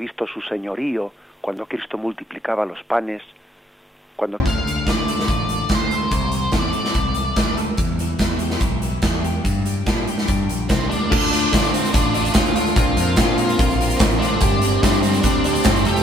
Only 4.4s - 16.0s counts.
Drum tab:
CC |----------------|----------------|----------------|----------------|
HH |x-x-x-x-x-x-x-x-|x-x-x-x-x-x-x-x-|x-x-x-x-x-x-x-x-|x-x-x-x-x-x-x-x-|
SD |----o--o----o---|----o--o----o---|----o--o----o---|----o--o----o---|
BD |o---o---o---o---|o---o---o---o---|o---o---o---o---|o---o---o---o---|

CC |x---------------|----------------|----------------|
HH |--x-xxxxx-xxxxxx|x-x-x-xxxxxxxxx-|x-x-xxxxx-xxxxxx|
SD |----o-------o---|----o-------o---|----o-------o--o|
BD |o---o---o---o---|o---o---o---o---|o---o---o---o---|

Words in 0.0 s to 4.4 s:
visto su señorío cuando Cristo multiplicaba los panes, cuando